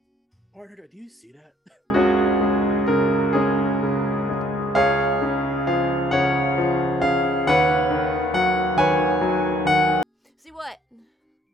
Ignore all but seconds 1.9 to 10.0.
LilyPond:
<<
  \new Staff \with { instrumentName = "Grand piano" } { \time 6/8 \key cis \mixolydian \tempo 4. = 44 << { fis'4 ais'8 gis'4 r8 | eis''4 eis''8 fis''4 eis''8 | fis''4 fis''8 gis''4 fis''8 | } \\ { cis'4. cis'4. | <gis' cis''>4. cis''4. | <b' cis''>4. <b' cis''>4. | } >> }
  \new Staff \with { instrumentName = "Grand piano" } { \clef bass \time 6/8 \key cis \mixolydian <cis, cis gis>8 gis8 cis8 gis8 cis8 gis8 | cis,8 cis8 eis8 cis8 eis8 cis8 | dis,8 dis8 fis8 dis8 fis8 dis8 | }
>>